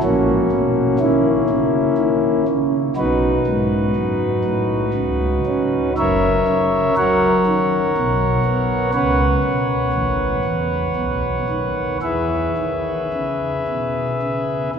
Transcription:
0.03 0.44 A#1 medium
0.03 0.44 A#2 medium
0.03 0.98 A#3 medium
0.03 0.98 C#4 medium
0.03 0.97 F#4 loud
0.52 0.93 B2 medium
0.99 1.41 D#3 medium
0.99 2.44 A#3 medium
0.99 2.44 C#4 medium
0.99 2.44 E4 medium
1.49 1.91 C#3 medium
1.98 2.40 D#3 medium
2.48 2.90 C#3 medium
2.96 3.38 B1 medium
2.96 3.39 B2 medium
2.96 5.93 D#4 medium
2.96 5.93 F#4 medium
2.96 5.93 B4 loud
3.47 3.89 G#2 medium
3.96 4.38 F#2 medium
4.45 4.87 A2 medium
4.94 5.38 C#2 medium
4.94 5.37 C#3 medium
5.46 5.90 C#4 medium
5.97 6.40 F#1 medium
5.97 6.40 F#2 medium
5.97 6.95 A#4 medium
5.97 6.95 C#5 medium
5.97 6.95 E5 loud
6.48 6.90 C#3 medium
6.97 7.39 F#3 medium
6.97 8.90 A#4 medium
6.97 8.91 C#5 medium
6.97 8.90 F#5 loud
7.47 7.89 D#3 medium
7.97 8.38 B1 medium
7.97 8.39 B2 medium
8.45 8.87 B3 medium
8.94 9.36 C#2 medium
8.94 9.36 C#3 medium
8.94 11.98 B4 medium
8.94 11.98 C#5 loud
8.94 11.97 F#5 loud
9.44 9.86 B2 medium
9.93 10.36 A1 medium
9.93 10.37 A2 medium
10.45 10.88 E2 medium
10.96 11.40 B1 medium
10.96 11.40 B2 medium
11.50 11.95 D#3 soft
12.02 12.49 E2 medium
12.02 12.49 E3 medium
12.02 14.71 G#4 medium
12.02 14.70 B4 medium
12.02 14.71 E5 medium
12.58 13.04 D#3 soft
13.14 13.59 C#3 medium
13.68 14.13 B2 soft
14.23 14.67 C#3 soft

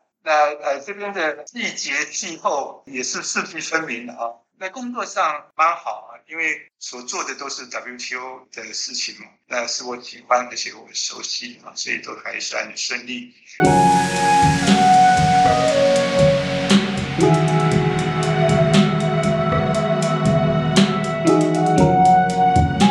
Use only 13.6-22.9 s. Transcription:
13.62 14.40 F#1 loud
13.62 17.17 C#3 medium
13.62 15.45 F3 medium
13.62 15.43 F#3 medium
13.62 17.17 A#3 medium
13.62 15.44 C#4 medium
13.62 17.17 C#4 medium
13.62 21.74 F#5 medium
13.62 kick loud
13.62 closed hi-hat medium
13.62 crash medium
13.62 downlifter medium
13.66 15.46 A#4 medium
13.66 14.61 G#5 loud
13.92 closed hi-hat medium
14.16 closed hi-hat medium
14.42 15.14 F#1 loud
14.42 kick loud
14.42 closed hi-hat soft
14.62 14.70 F5 medium
14.67 15.48 F#5 loud
14.67 snare loud
14.67 closed hi-hat medium
14.94 closed hi-hat medium
15.17 16.15 F#1 loud
15.17 kick medium
15.17 closed hi-hat medium
15.45 15.72 D#5 medium
15.45 kick medium
15.45 cross-stick medium
15.68 16.71 C#5 medium
15.68 closed hi-hat medium
15.96 closed hi-hat medium
16.18 16.94 F#1 loud
16.18 kick medium
16.18 closed hi-hat medium
16.70 snare loud
16.70 closed hi-hat medium
16.97 17.68 E1 loud
16.97 kick loud
16.97 closed hi-hat soft
17.18 19.00 D#3 medium
17.18 19.00 E3 medium
17.18 21.74 F#3 medium
17.18 21.74 G#3 medium
17.18 21.74 B3 medium
17.18 21.74 F#4 medium
17.18 19.01 F#4 medium
17.18 closed hi-hat medium
17.23 19.02 G#4 medium
17.23 17.47 E5 medium
17.34 closed hi-hat medium
17.48 20.73 E5 loud
17.48 closed hi-hat medium
17.60 closed hi-hat soft
17.71 18.47 E1 loud
17.71 kick loud
17.71 closed hi-hat medium
17.99 closed hi-hat medium
18.23 closed hi-hat medium
18.49 19.21 E1 loud
18.49 kick medium
18.49 closed hi-hat soft
18.74 snare loud
18.74 closed hi-hat medium
19.00 closed hi-hat medium
19.23 19.73 E1 loud
19.23 kick medium
19.23 closed hi-hat medium
19.51 kick medium
19.51 cross-stick medium
19.75 closed hi-hat medium
20.02 closed hi-hat medium
20.25 21.23 E1 loud
20.25 kick medium
20.25 closed hi-hat medium
20.76 21.58 E5 loud
20.76 snare loud
20.76 closed hi-hat medium
21.04 closed hi-hat soft
21.25 21.71 E3 medium
21.25 21.72 D#4 medium
21.25 21.73 F#4 medium
21.25 closed hi-hat medium
21.29 21.73 G#4 medium
21.41 closed hi-hat medium
21.55 22.83 F#5 loud
21.55 closed hi-hat medium
21.66 closed hi-hat soft
21.76 22.53 F#1 loud
21.76 22.90 C#3 medium
21.76 22.90 F3 medium
21.76 22.90 F#3 medium
21.76 22.90 A#3 medium
21.76 22.90 C#4 medium
21.76 22.90 F#5 medium
21.76 kick loud
21.76 closed hi-hat medium
21.80 22.90 A#4 medium
22.05 closed hi-hat medium
22.30 closed hi-hat medium
22.56 22.90 C#2 loud
22.56 kick medium
22.56 closed hi-hat soft
22.80 22.90 G#5 loud
22.80 snare loud
22.80 closed hi-hat medium

